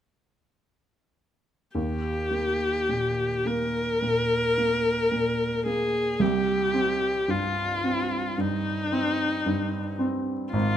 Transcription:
1.75 grand piano D#2, viola G4
2.31 grand piano A#3
2.89 grand piano A#2
3.45 grand piano A#3, viola A#4
4.02 grand piano A#2
4.58 grand piano A#3
5.11 grand piano A#2
5.66 grand piano A#3, viola G#4
6.19 grand piano C2, viola G4
6.74 grand piano C4
7.28 grand piano G2, viola F4
7.84 grand piano C4
8.38 grand piano G2, viola D#4
8.92 grand piano C4
9.46 grand piano G2
9.99 grand piano C4
10.53 grand piano G#1, viola F4

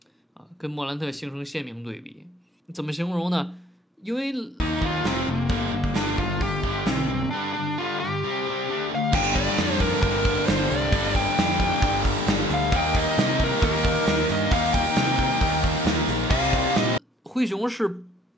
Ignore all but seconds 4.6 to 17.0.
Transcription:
Already playing: distorted electric guitar D#3 D#4, lead electric guitar D#4
4.60 picked electric bass D#2, distorted electric guitar A#3
4.81 picked electric bass D#2, distorted electric guitar D#3 A#3 D#4, kick
4.86 lead electric guitar F4
5.04 picked electric bass F1, distorted electric guitar F2 C3 F3, lead electric guitar C4, snare, open hi-hat
5.27 picked electric bass F1, distorted electric guitar F2 C3, lead electric guitar A#3
5.49 picked electric bass G1, distorted electric guitar G2 D3 G3, kick, open hi-hat
5.72 picked electric bass G1, distorted electric guitar G2 D3
5.84 kick
5.95 picked electric bass G1, distorted electric guitar G2 D3 G3, lead electric guitar D4, snare, open hi-hat
6.18 picked electric bass G1, distorted electric guitar G2 D3, lead electric guitar F4, kick
6.41 picked electric bass G1, distorted electric guitar G2 D3, lead electric guitar G4, kick, open hi-hat
6.63 picked electric bass G1, distorted electric guitar G2 D3 G3, kick
6.86 picked electric bass B1, distorted electric guitar G2 D3, lead electric guitar C4, snare, open hi-hat
7.08 distorted electric guitar G2 D3, lead electric guitar C4
7.31 distorted electric guitar G2 D3 G3, lead electric guitar D4
7.53 distorted electric guitar G2 D3, lead electric guitar D4
7.78 distorted electric guitar G2 D3 G3, lead electric guitar F4
8.00 distorted electric guitar G2 D3, lead electric guitar G4
8.25 distorted electric guitar C3 G3 C4
8.49 distorted electric guitar C3 G3 C4
8.69 distorted electric guitar D3 A3 D4
8.93 distorted electric guitar D3 A3, lead electric guitar F5
9.13 picked electric bass G1, distorted electric guitar G2 D3 A#3 D4 G4, tonewheel organ G3 D4 A5, lead electric guitar G5, kick, crash
9.17 distorted electric guitar G3
9.35 lead electric guitar D5, kick, open hi-hat
9.58 picked electric bass F2, snare, open hi-hat
9.80 lead electric guitar A#4, kick, open hi-hat
10.02 picked electric bass G1, distorted electric guitar G2 D3 G3, lead electric guitar A#4, kick, open hi-hat
10.25 kick, open hi-hat
10.46 picked electric bass G1, lead electric guitar C5, snare, open hi-hat
10.70 picked electric bass C2, lead electric guitar D5, open hi-hat
10.92 picked electric bass G1, distorted electric guitar G2 D3 G3 A#3 D4 G4, kick, open hi-hat
11.15 lead electric guitar G5, kick, open hi-hat
11.38 picked electric bass F2, snare, open hi-hat
11.60 kick, open hi-hat
11.82 picked electric bass G1, distorted electric guitar G2 D3 G3, kick, open hi-hat
12.05 kick, open hi-hat
12.27 picked electric bass G1, snare, open hi-hat
12.50 picked electric bass D2, open hi-hat
12.54 lead electric guitar F5
12.71 picked electric bass D#2, distorted electric guitar D#3 G3, tonewheel organ D#4 A#4 F5, kick, open hi-hat
12.75 distorted electric guitar A#3 D#4 G4, lead electric guitar G5
12.94 lead electric guitar D#5, kick, open hi-hat
13.18 picked electric bass C3, snare, open hi-hat
13.40 kick, open hi-hat
13.44 lead electric guitar A#4
13.62 picked electric bass D#2, distorted electric guitar D#3 A#3 D#4, lead electric guitar A#4, kick, open hi-hat
13.85 kick, open hi-hat
14.07 picked electric bass D#2, snare, open hi-hat
14.29 picked electric bass G2, lead electric guitar D#5, open hi-hat
14.51 picked electric bass D#2, distorted electric guitar D#3 G3 A#3 D#4, lead electric guitar F5, kick, open hi-hat
14.55 distorted electric guitar G4
14.74 lead electric guitar G5, kick, open hi-hat
14.96 picked electric bass C3, snare, open hi-hat
15.18 kick, open hi-hat
15.41 picked electric bass D#2, distorted electric guitar D#3 A#3 D#4, kick, open hi-hat
15.64 kick, open hi-hat
15.85 picked electric bass D#2, snare, open hi-hat
16.08 picked electric bass A#1, open hi-hat
16.30 picked electric bass C2, distorted electric guitar C3 G3 D#4, tonewheel organ C4 D5, lead electric guitar F5, kick, crash
16.34 distorted electric guitar C4, tonewheel organ G4
16.53 kick, open hi-hat
16.75 picked electric bass A#2, lead electric guitar D#5, snare, open hi-hat

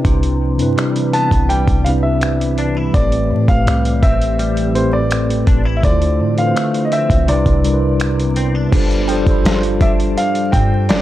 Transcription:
Already playing: tine electric piano C3 C4 D4 E4 B4, ambient pad C3 E3 G3 B4, clean electric guitar C4
0.05 808-style bass C2, clean electric guitar C3, kick, closed hi-hat
0.23 closed hi-hat
0.58 808-style bass G2, tine electric piano C3 C4 D4 E4, closed hi-hat
0.62 tine electric piano B4
0.77 clean electric guitar G3, finger snap, closed hi-hat
0.96 closed hi-hat
1.13 clean electric guitar B3, grand piano A5, closed hi-hat
1.31 808-style bass C2, kick, closed hi-hat
1.49 clean electric guitar G3, grand piano G5, closed hi-hat
1.67 808-style bass C2, kick, closed hi-hat
1.84 tine electric piano C3 C4 D4 E4, grand piano F5, closed hi-hat
1.89 tine electric piano B4
2.03 grand piano E5
2.21 finger snap, closed hi-hat
2.41 closed hi-hat
2.58 clean electric guitar D4, closed hi-hat
2.77 clean electric guitar E4
2.93 808-style bass A1, tine electric piano A2 A3 C4 G4, clean electric guitar A2, ambient pad A3 C4 G4, grand piano D5, kick, closed hi-hat
2.97 tine electric piano B4
3.12 closed hi-hat
3.30 808-style bass A2
3.47 808-style bass A1, tine electric piano A2 A3 C4 G4, grand piano F5, kick, closed hi-hat
3.51 tine electric piano B4
3.66 808-style bass C2, clean electric guitar G3, finger snap, closed hi-hat
3.85 closed hi-hat
4.03 808-style bass A1, clean electric guitar C4, grand piano E5, kick, closed hi-hat
4.21 closed hi-hat
4.39 clean electric guitar G3, closed hi-hat
4.57 closed hi-hat
4.74 tine electric piano A2 A3 C4 G4, grand piano C5, closed hi-hat
4.78 tine electric piano B4
4.93 grand piano D5
5.11 finger snap, closed hi-hat
5.30 closed hi-hat
5.47 808-style bass A1, clean electric guitar D4, kick, closed hi-hat
5.65 clean electric guitar E4
5.77 grand piano E5
5.82 808-style bass D2, tine electric piano D3 A3 E4 F4, ambient pad D3 F3 C4 D5, clean electric guitar D3, grand piano D5, kick, closed hi-hat
5.86 tine electric piano C5
6.02 closed hi-hat
6.19 808-style bass A2
6.36 tine electric piano D3 A3 D4 F4, grand piano F5, closed hi-hat
6.40 tine electric piano B4
6.47 tine electric piano C5
6.56 clean electric guitar A3, finger snap, closed hi-hat
6.74 closed hi-hat
6.85 grand piano D#5
6.92 clean electric guitar C4, grand piano E5, closed hi-hat
7.10 808-style bass C2, kick, closed hi-hat
7.27 tine electric piano C3 G3 D4 E4, ambient pad C3 B3 E4, clean electric guitar C3, grand piano D5, closed hi-hat
7.31 tine electric piano B4
7.46 808-style bass C2, kick, closed hi-hat
7.63 tine electric piano C3 G3 D4 E4, closed hi-hat
7.67 tine electric piano A#4
7.74 tine electric piano B4
8.00 finger snap, closed hi-hat
8.20 closed hi-hat
8.36 clean electric guitar C4, closed hi-hat
8.55 clean electric guitar D4
8.72 808-style bass G1, clean electric guitar G2 D4, tine electric piano G3 D4 F4 A4, ambient pad D4 F4 G4 D5, kick, closed hi-hat, crash
8.76 tine electric piano C5
8.91 closed hi-hat
9.07 clean electric guitar F3, tine electric piano G3 D4 F4 A4, synth pluck G5, closed hi-hat
9.11 tine electric piano C5
9.25 808-style bass G1, tine electric piano G3 D4 F4 A4 C5, kick, closed hi-hat
9.31 synth pluck B5
9.45 808-style bass G1, snare, closed hi-hat
9.56 synth pluck C6
9.63 closed hi-hat
9.81 808-style bass G1, clean electric guitar D4, grand piano E5, kick, closed hi-hat
10.00 closed hi-hat
10.18 grand piano F5, closed hi-hat
10.35 closed hi-hat
10.52 808-style bass G2, clean electric guitar C4, grand piano G5, kick, closed hi-hat
10.89 808-style bass F1, clean electric guitar D4, grand piano D5, snare, closed hi-hat

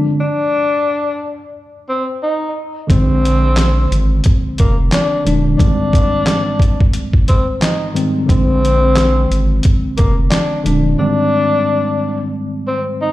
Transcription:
Already playing: tine electric piano D3 F3 G#3 D4
0.20 tenor saxophone D4
1.89 tenor saxophone C4
2.23 tenor saxophone D#4
2.87 sub bass A#1, tine electric piano D3 F3 G#3 C4, tenor saxophone C4, kick, closed hi-hat
3.25 closed hi-hat
3.57 snare, clap, closed hi-hat
3.91 sub bass G#1, closed hi-hat
4.24 kick, closed hi-hat
4.58 sub bass F1, tenor saxophone A#3, kick, closed hi-hat
4.92 tenor saxophone D4, snare, clap, closed hi-hat
5.24 sub bass D#1, tine electric piano D3 F3 G#3 D4, closed hi-hat
5.57 tine electric piano G#2 D#3 G3 G#3 C4, tenor saxophone D4, kick, closed hi-hat
5.93 kick, closed hi-hat
6.26 snare, clap, closed hi-hat
6.59 kick, closed hi-hat
6.80 kick
6.93 closed hi-hat
7.13 kick
7.28 tenor saxophone C4, kick, closed hi-hat
7.62 tenor saxophone D#4, snare, clap, closed hi-hat
7.93 tine electric piano G#2 D#3 G3 G#3 C4, closed hi-hat
8.26 sub bass A#1, tine electric piano D3 F3 G#3 C4, tenor saxophone C4, kick, closed hi-hat
8.65 closed hi-hat
8.96 snare, clap, closed hi-hat
9.30 sub bass G#1, closed hi-hat
9.63 kick, closed hi-hat
9.97 sub bass F1, tenor saxophone A#3, kick, closed hi-hat
10.30 tenor saxophone D4, snare, clap, closed hi-hat
10.64 sub bass D#1, tine electric piano D3 F3 G#3 D4, closed hi-hat
10.97 tine electric piano G#2 D#3 G3 G#3 C4, tenor saxophone D4
12.67 tenor saxophone C4
13.01 tenor saxophone D#4

